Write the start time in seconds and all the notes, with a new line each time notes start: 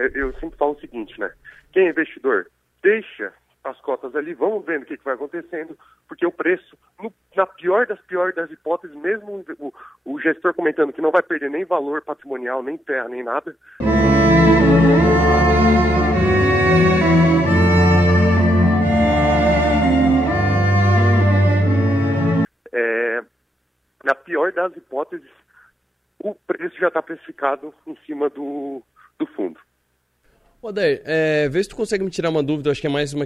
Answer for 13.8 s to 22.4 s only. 13.82 C#2 A2 E4 A4
14.02 C#3
14.21 E3
14.41 A3
14.61 E3 C#4
14.80 C#3
14.98 D2 A2 F4
15.17 D3
15.38 F3
15.58 A3
15.76 F3
15.96 D3
16.14 E2 G2 F#4 C#5
16.38 C#3
16.59 E3
16.81 G3
17.01 E3 E4
17.26 C#3
17.45 F2 A2 A4 D5
17.68 D3
17.90 F3
18.15 A3
18.37 F3 A3
18.62 D3
18.82 D2 A2 D4 F5
19.09 D3
19.32 F3
19.57 A3
19.82 F3 C4
20.05 D3
20.27 G2 D3 F4 D5
20.51 F3
20.74 G3
20.97 A#3
21.18 G3 D4
21.43 F3
21.64 A2 C#4 A4
21.90 C#3
22.13 E3
22.35 A3